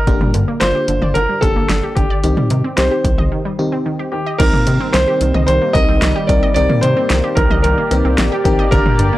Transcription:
Already playing: A#4
0.07 G1 D3 A#3 D4 G4, kick, closed hi-hat
0.21 G3, mid tom
0.34 G2 D3, closed hi-hat
0.48 A#3
0.60 G1 D3 A#3 D4 F4 C5, snare, closed hi-hat
0.75 G4
0.88 G1 D3, closed hi-hat
1.02 G1 D5, mid tom
1.14 G1 D3 A#4, closed hi-hat
1.29 G3
1.41 G1 D3 A#3 D4 G4 A4, kick, closed hi-hat
1.56 G1 A#3
1.69 G1 D3, snare, closed hi-hat
1.83 G4
1.95 G1 D3 G4, kick, closed hi-hat
2.10 D5
2.24 C2 D#3 C4 D#4 G4, closed hi-hat
2.37 G3, mid tom
2.50 C3 D#3, closed hi-hat
2.64 C4
2.76 C2 D#3 C4 D#4 G4 C5, snare, closed hi-hat
2.91 G4
3.04 C2 D#3, kick, closed hi-hat
3.18 C2 D#5, mid tom
3.32 D#3
3.45 G3
3.59 D#3 C4 D#4 G4
3.72 C4
3.86 D#3
3.99 G4
4.12 D#3 G4
4.26 D#5
4.38 C2 D#3 G3 A#3 C4 D#4 G4 A#4, kick, closed hi-hat, crash
4.53 A#3, mid tom
4.67 C3 D#3, closed hi-hat
4.80 C4
4.93 C2 D#3 C5, snare, closed hi-hat
5.08 G4
5.21 C2 D#3, closed hi-hat
5.34 C2 D#5, mid tom
5.47 C2 D#3 C5, closed hi-hat
5.62 A#3
5.73 C2 D#3 C4 D#4 A#4 D#5, kick, closed hi-hat
5.89 C2 C4
6.02 C2 D#3, snare, closed hi-hat
6.16 G4
6.27 C2 D#3 C4 D#4 A#4 D5, kick, closed hi-hat
6.43 D#5
6.54 C2 D#3 C4 D#4 A#4 D5, closed hi-hat
6.70 A#3, mid tom
6.81 C3 D#3 C5, closed hi-hat
6.97 C4
7.10 C2 D#3, snare, closed hi-hat
7.24 G4
7.35 C2 D#3 A#4, kick, closed hi-hat, cowbell
7.50 C2 D#5, mid tom
7.62 C2 D#3 A#4, closed hi-hat
7.78 A#3
7.91 C2 D#3 C4 D#4 A#4, closed hi-hat, cowbell
8.05 C2 C4
8.18 A#1 D#3, snare, closed hi-hat
8.32 G4
8.44 A#1 D#3 C4 D#4 G4 A#4, kick, closed hi-hat
8.59 D#5
8.71 G1 D3 D4 G4 A#4, kick, closed hi-hat
8.86 G3, mid tom
8.99 G2 D3, closed hi-hat
9.13 A#3

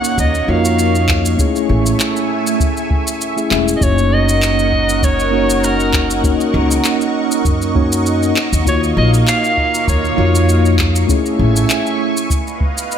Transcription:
Already playing: A#3 C#4 D#4 F#4 C#5 D#5 F#5 C#6
0.04 shaker
0.18 D#2 D#5, kick, shaker
0.35 shaker
0.47 F2 A#3 D#4 F4 F#4 C#5 F5
0.65 shaker
0.79 shaker
0.95 shaker
1.09 kick, clap
1.25 shaker
1.37 A3 C#4 E4 G#4 C#5 E5 G#5, kick, shaker
1.56 shaker
1.69 A1
1.86 shaker
2.00 clap, shaker
2.16 shaker
2.47 shaker
2.60 kick, shaker
2.77 shaker
2.91 kick
3.07 shaker
3.21 shaker
3.36 A3 C#4 E4 G#4 E5, shaker
3.50 E1 A3 C#4 E4 G#4 E5, clap
3.68 shaker
3.77 A#3 C#4 D#5
3.81 F#1 D#4 F#4 A#4 C#5 D#5 F#5 C#6, kick, shaker
3.98 shaker
4.13 D#5
4.29 shaker
4.42 clap, shaker
4.59 shaker
4.72 kick
4.89 shaker
5.03 C#5, kick, shaker
5.20 shaker
5.31 A#3 C#4 D#4 F#4 C#5
5.50 shaker
5.64 A#4, shaker
5.80 shaker
5.93 kick, clap
6.11 shaker
6.22 A#3 C#4 D#4 F#4 C#5, kick, shaker
6.41 shaker
6.54 C#2
6.71 shaker
6.85 clap, shaker
7.01 shaker
7.31 shaker
7.45 F#2, kick, shaker
7.62 shaker
7.74 A#3 C#4 D#4 F#4 C#5, kick
7.92 shaker
8.06 shaker
8.23 shaker
8.36 A#3 F5, clap
8.53 D#2, shaker
8.65 A#3 D#4 F4 F#4 C#5, kick, shaker
8.84 shaker
8.97 A#1 D#5
9.14 shaker
9.28 F5, clap, shaker
9.44 shaker
9.57 kick
9.74 shaker
9.88 D#2 C#5, kick, shaker
10.05 shaker
10.16 F2 A#3 D#4 F4 F#4 C#5
10.35 shaker
10.49 shaker
10.66 shaker
10.79 kick, clap
10.96 shaker
11.07 A3 C#4 E4 G#4 C#5 E5 G#5 C#6, kick, shaker
11.26 shaker
11.39 A1
11.56 shaker
11.70 clap, shaker
11.87 shaker
12.17 shaker
12.30 B4 D#5 F5, kick, shaker
12.48 shaker
12.61 kick
12.78 shaker
12.92 shaker

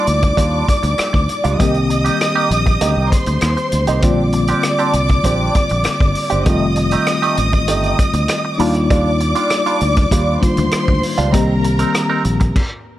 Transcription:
Already playing: G3 A#3 D4 D#4 F4 D5 D6
0.07 D2, muted clean electric guitar stroke, closed hi-hat
0.22 muted clean electric guitar stroke, kick, closed hi-hat
0.37 D#2 G3 D4 F4, kick, closed hi-hat
0.68 kick, closed hi-hat
0.83 D2, muted clean electric guitar stroke, closed hi-hat
0.98 muted clean electric guitar stroke, muted fingered electric bass stroke, cross-stick, closed hi-hat
1.13 D2, muted clean electric guitar stroke, kick, cross-stick
1.29 closed hi-hat
1.44 C#2 G3 D4 F4, closed hi-hat
1.59 C2 D#3 G3 A#3 C4 D#4 G4 D#5 D#6, kick, closed hi-hat
1.74 closed hi-hat
1.90 muted clean electric guitar stroke, closed hi-hat
2.05 A#3 D#4 G4, closed hi-hat
2.20 muted clean electric guitar stroke, cross-stick, closed hi-hat
2.35 A#3 D#4 G4
2.51 A#1, closed hi-hat
2.66 muted clean electric guitar stroke, kick, closed hi-hat
2.81 D2 A#3 D#4 G4, closed hi-hat
2.97 C2
3.11 C5 C6, muted clean electric guitar stroke, kick, closed hi-hat
3.26 D2, muted clean electric guitar stroke, closed hi-hat
3.41 D#2, muted clean electric guitar stroke, cross-stick, closed hi-hat
3.57 muted clean electric guitar stroke, closed hi-hat
3.72 D2, closed hi-hat
3.87 C2 A#3 D#4 G4, closed hi-hat
4.01 A#1 D3 G3 A#3 C4 D4 F4 G4 D5 D6, kick, closed hi-hat
4.33 muted clean electric guitar stroke, closed hi-hat
4.48 C4 D4 G4, closed hi-hat
4.63 cross-stick, closed hi-hat
4.79 C4 D4 G4, closed hi-hat
4.93 C2, closed hi-hat
5.09 muted clean electric guitar stroke, kick, closed hi-hat
5.24 A#1 C4 D4 G4, kick, closed hi-hat
5.55 muted clean electric guitar stroke, kick, closed hi-hat
5.69 A#1, muted clean electric guitar stroke, closed hi-hat
5.84 muted clean electric guitar stroke, cross-stick, closed hi-hat
6.00 G1, muted clean electric guitar stroke, kick
6.15 open hi-hat
6.30 F#1 C4 D4 G4, closed hi-hat
6.45 F1 D#3 G3 A3 C4 D#4 F4 G4 D#5 D#6, kick, closed hi-hat
6.76 muted clean electric guitar stroke, closed hi-hat
6.91 A3 D#4 G4, closed hi-hat
7.07 cross-stick, closed hi-hat
7.22 A3 D#4 G4, closed hi-hat
7.37 A1, muted clean electric guitar stroke, closed hi-hat
7.53 muted clean electric guitar stroke, kick, closed hi-hat
7.68 G1 A3 D#4 G4, closed hi-hat
7.83 closed hi-hat
7.99 muted clean electric guitar stroke, kick, closed hi-hat
8.13 D2, muted clean electric guitar stroke, closed hi-hat
8.28 muted clean electric guitar stroke, cross-stick, closed hi-hat
8.45 muted clean electric guitar stroke
8.58 D#2 G3 A#3 D4 D#4 F4 D5 D6, open hi-hat
8.75 muted clean electric guitar stroke, closed hi-hat
8.90 G3 D4 F4, kick, closed hi-hat
9.20 muted clean electric guitar stroke, closed hi-hat
9.35 G3 D4 F4, closed hi-hat
9.50 muted clean electric guitar stroke, cross-stick, closed hi-hat
9.66 G3 D4 F4, closed hi-hat
9.81 D2, muted clean electric guitar stroke, closed hi-hat
9.96 muted clean electric guitar stroke, kick, cross-stick, closed hi-hat
10.11 D#2 G3 D4 F4, kick, closed hi-hat
10.42 D#3 G3 A#3 D4 F4 C5 C6, muted clean electric guitar stroke, kick, closed hi-hat
10.57 D2, muted clean electric guitar stroke, closed hi-hat
10.71 muted clean electric guitar stroke, muted fingered electric bass stroke, cross-stick, closed hi-hat
10.88 D2, muted clean electric guitar stroke, kick
11.03 open hi-hat
11.18 C#2 G3 D4 F4, closed hi-hat
11.32 C2 D#3 G3 A#3 C4 D#4 G4 A#4 A#5, kick, closed hi-hat
11.64 muted clean electric guitar stroke, closed hi-hat
11.79 C4 D#4 A#4, closed hi-hat
11.94 muted clean electric guitar stroke, cross-stick, closed hi-hat
12.10 C4 D#4 A#4
12.24 A#1, muted clean electric guitar stroke, closed hi-hat
12.40 muted clean electric guitar stroke, kick, closed hi-hat
12.56 kick, crash

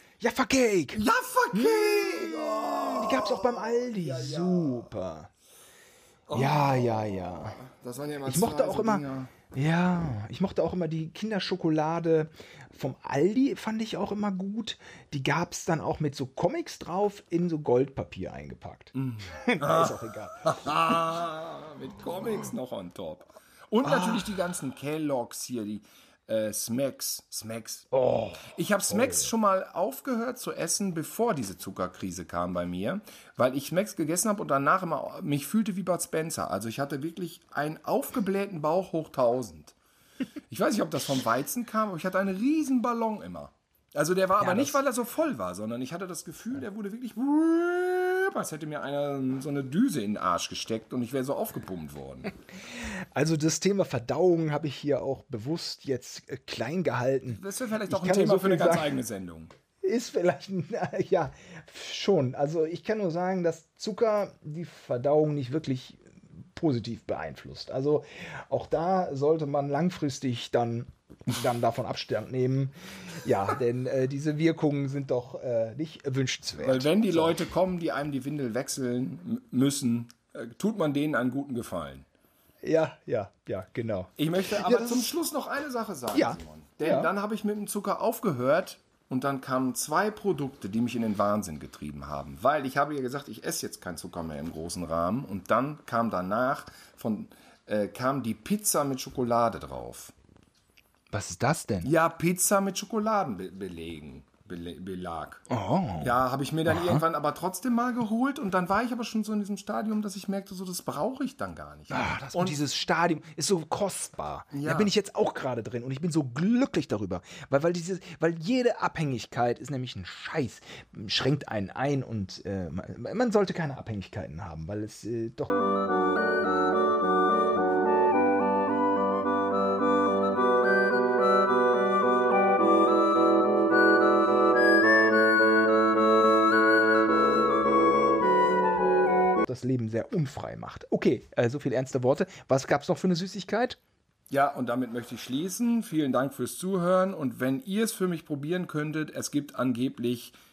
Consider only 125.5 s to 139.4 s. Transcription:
Already playing: G2 B3 D4 B4 D6
125.59 G3 B3 D5
125.75 E6
125.88 F#2 F#3 D4 F#5 D6
126.16 A3 F#4 D5 F#6
126.44 F#2 F#3 D4 F#5 E6
126.73 A3 F#4 D5 D6
126.99 F#2 F#3 D4 F#5 D6
127.29 A3 F#4 D5
127.56 F#2 F#3 D4 F#5
127.84 A3 F#4 D5 A5
128.12 G2 B3 D4 B4 G5
128.40 G3 B3 D5 A5
128.68 G2 B3 D4 B4 B5
128.96 G3 B3 D5
129.12 C6
129.24 G2 B3 D4 B4 D6
129.52 G3 B3 D5 E6
129.79 G2 B3 D4 B4 D6
130.06 G3 B3 D5
130.22 E6
130.34 B2 B3 G4 B4 D6
130.63 G3 B4 D5 G6
130.91 B2 B3 G4 B4 F#6
131.19 G3 B4 D5 E6
131.46 B2 B3 G4 B4 D6
131.74 G3 B4 D5
132.02 B2 B3 G4 B4
132.31 G3 B4 D5 G5
132.58 B2 G#3 E4 D5 D6
132.86 G#3 E4 D5 E6
133.14 B2 G#3 E4 D5
133.42 G#3 E4 D5
133.69 B2 G#3 E4 D5 F#6
133.97 G#3 E4 D5 E6
134.26 B2 G#3 E4 D5
134.54 G#3 E4 D5 G#6
134.82 A2 A3 E4 C#5 A6
135.10 A3 E4 C#5 F#6
135.39 A2 A3 E4 C#5
135.66 A3 E4 C#5 E6
135.95 A2 A3 E4 C#5 E6
136.23 A3 E4 C#5
136.52 A2 A3 E4 C#5 F#6
136.80 A3 E4 C#5
136.94 E6
137.07 C#2 A3 E4 C#5 E6
137.36 A3 E4 C#5
137.50 D6
137.64 C#2 A3 E4 C#5 C#6
137.92 A3 E4 C#5
138.20 D2 F#3 F#4 B4 B5
138.49 F#3 F#4 B4
138.63 A5
138.77 D2 F#3 F#4 B4 G#5
139.06 F#3 F#4 B4 F#5
139.35 E2 A3 E4 B4 C#6

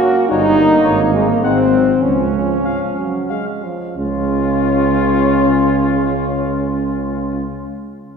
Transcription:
Already playing: A#3 F#4
0.29 G1 G3 D#4 C#5
0.58 A#3
0.84 G#1 C#5
1.14 G#3
1.29 A#3
1.42 G#1 G#3 C4 F#5
1.72 F#3
2.02 C#2 F3 C#4
2.64 F3 F5
2.98 F#3
3.29 G#3 F5
3.64 F3
3.97 C#2 C#3 C#4 F4 C#5

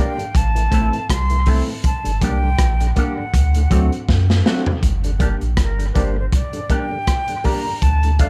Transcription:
Already playing: A#3 D4 G4 A#4
0.00 D4 G4 A#4 G5
0.18 G2 D3, closed hi-hat
0.35 A1 A5, kick, closed hi-hat
0.55 A2 E3, closed hi-hat
0.71 A1 A3 C4 E4 A4, kick, closed hi-hat
0.93 A2 E3 E4 A4, closed hi-hat
1.10 C2 C6, kick, cross-stick, closed hi-hat
1.30 A2 E3, closed hi-hat
1.46 A3 C4 E4 A4, kick, open hi-hat
1.66 A2 E3
1.84 A5, kick, closed hi-hat
2.04 G1 G2 D3, closed hi-hat
2.21 C2 G3 A#3 D4 G4 A#4 G5, kick, closed hi-hat
2.43 G2 D3
2.59 A#1, kick, cross-stick, closed hi-hat
2.80 G2 D3, closed hi-hat
2.96 G3 A#3 D4 G4 A#4 F#5, kick, closed hi-hat
3.18 G2 D3
3.34 D2, kick, closed hi-hat
3.54 D2 A2, closed hi-hat
3.70 D2 F#3 A3 C4 D4 F#4 A4, kick, closed hi-hat
3.92 F#4 A4, closed hi-hat
4.09 F#2, kick, snare
4.29 D2 A2, snare
4.45 F#3 A3 C4 D4 F#4 A4, snare
4.66 D2 A2, floor tom
4.83 G1, kick, closed hi-hat
5.04 G2 D3, closed hi-hat
5.19 G3 A#3 D4 G4 A#4, kick, closed hi-hat
5.41 A#1, closed hi-hat
5.57 G1, kick, cross-stick, closed hi-hat
5.62 A#4
5.79 G2 D3, closed hi-hat
5.92 G1 G3 A#3 D4 G4 A#4 B4, kick, closed hi-hat
5.97 D4 G4 C5
6.16 G2 D3 C5
6.32 D5, kick, closed hi-hat
6.53 G2 D3, closed hi-hat
6.70 G3 A#3 D4 G4 A#4 G5, kick, closed hi-hat
6.91 G2 D3 G4 A#4
7.07 kick, cross-stick, closed hi-hat
7.28 G2 D3, closed hi-hat
7.44 G3 A#3 D4 G4 A#4 A#5, kick, open hi-hat
7.67 G2 D3
7.82 D2 A5, kick, closed hi-hat
8.03 D2 A2, closed hi-hat
8.19 F3 A3 D4 F4 A4 D5 F5, kick, closed hi-hat

